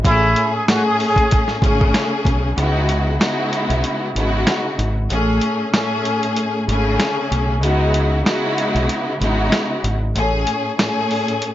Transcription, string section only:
0.03 A2 A3 C#4 G#4
0.66 A2 A3 C#4 G#4
1.61 C#3 A3 C#4 G#4
2.55 C#3 G#3 B3 D#4 E4 F#4
3.17 C#3 G#3 B3 D#4 E4 F#4
4.14 C#3 G#3 B3 D#4 E4 F#4
5.09 A2 A3 C#4 G#4
5.71 A2 A3 C#4 G#4
6.66 C#3 A3 C#4 G#4
7.60 C#3 G#3 B3 D#4 E4 F#4
8.23 C#3 G#3 B3 D#4 E4 F#4
9.19 C#3 G#3 B3 D#4 E4 F#4
10.14 A2 A3 C#4 G#4
10.76 A2 A3 C#4 G#4

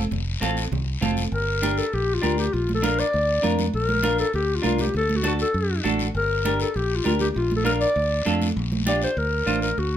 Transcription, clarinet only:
1.33 A#4
1.78 A4
1.93 G4
2.14 F4
2.24 F4
2.39 G4
2.53 F4
2.74 A4
2.84 A#4
2.99 D5
3.75 A#4
4.20 A4
4.35 G4
4.55 F4
4.65 F4
4.81 G4
4.96 A4
5.16 F#4
5.27 F#4
5.42 A4
6.16 A#4
6.62 A4
6.75 G4
6.96 F4
7.06 F4
7.21 G4
7.37 F4
7.56 A4
7.66 A#4
7.81 D5
8.88 D5
9.03 C5
9.18 A#4
9.62 A#4
9.79 F#4

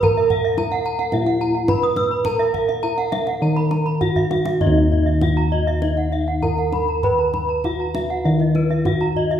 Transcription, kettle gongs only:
Already playing: A#2
0.03 A#4
0.57 E4
1.13 A#2
1.70 E4
2.26 A#4
2.84 E4
3.42 D#3
4.01 E4
4.61 D#4
4.66 D#2
5.22 E4
6.44 E4
7.04 B4
7.65 E4
8.25 D#3
8.86 E4

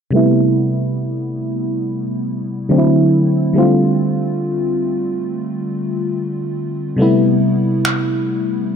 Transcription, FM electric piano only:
0.11 C3 G3 A3
0.15 B3 E4
2.69 D3 F#3 A3 C4 D4
2.78 E4
3.53 D3 G3 A3
3.57 C4 F4
6.96 C3 G3 A3
7.01 B3 E4

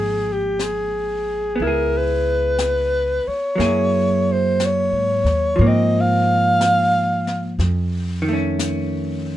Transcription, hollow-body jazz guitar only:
Already playing: F3 A#3 D#4
1.56 B3
1.62 E4
1.67 G#4
3.56 F#3 A#3
3.60 E4 G#4
5.56 F3
5.61 A#3
5.66 C4
8.22 D#3
8.29 A3
8.33 C#4

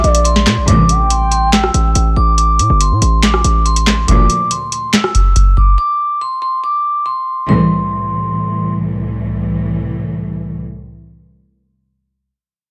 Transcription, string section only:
0.68 C2 A2 E3
4.08 D2 A#2 F3
7.49 C2 A2 E3

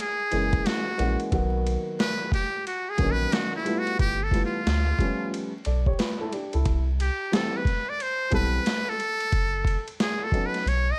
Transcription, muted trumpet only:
0.00 G#4
0.67 F#4
2.01 B4
2.34 G4
2.67 F#4
2.90 G#4
3.11 B4
3.34 F#4
3.56 E4
3.79 F#4
4.01 G4
4.23 A4
4.46 F4
7.01 G4
7.34 A4
7.57 B4
7.90 D5
8.02 C5
8.34 B4
8.89 A4
10.01 G#4
10.24 A4
10.46 B4
10.68 C#5
10.91 D#5

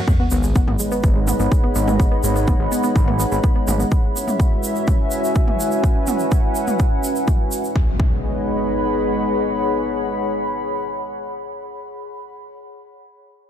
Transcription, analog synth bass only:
0.32 G#1
0.68 G#1
1.04 G#1
1.40 G#1
1.76 G#1
2.24 G#1
2.60 G#1
2.96 G#1
3.32 G#1
3.68 G#1

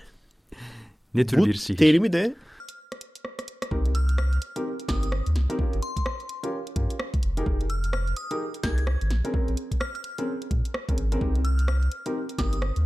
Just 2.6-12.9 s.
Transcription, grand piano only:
3.71 C4 D#4 G4 A#4
4.56 C4 D#4 G4 A#4
4.88 C4 D#4 G4 A#4
5.50 C4 D#4 G4 A#4
5.59 C#4 F4 G4
6.43 C#4 F4 G4 A#4
6.76 C#4 F4 G4 A#4
7.37 D#4 G4 G#4 A#4
7.46 D#4 G4 G#4 A#4
8.31 D#4 G4 G#4 A#4
8.63 D#4 G4 G#4 A#4
9.25 C4 C#4 G#4 A#4
9.34 C4 C#4 G#4 A#4
10.18 C4 C#4 G#4 A#4
10.89 C4 C#4 G#4 A#4
11.12 C4 C#4 G#4 A#4
11.21 C4 D#4 G4 A#4
12.06 C4 D#4 G4 A#4
12.39 C4 D#4 G4 A#4

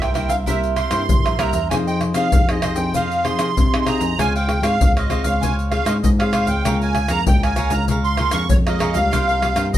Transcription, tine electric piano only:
Already playing: C2
0.29 C2
0.91 G2
1.09 G1
1.26 A#1
1.39 C2
1.53 E2
1.71 F2
2.15 C3
2.33 F2
2.77 F2
3.39 C3
3.57 C3
4.01 F2
4.19 C#2
4.62 G#2
4.80 C#2
5.24 C#2
5.86 G#2
6.04 G#2
6.48 C#2
6.66 C#2
7.09 F2
7.28 C#2
7.71 C#2
8.33 F2
8.51 F2
8.95 C#2
9.13 C2
9.57 G2

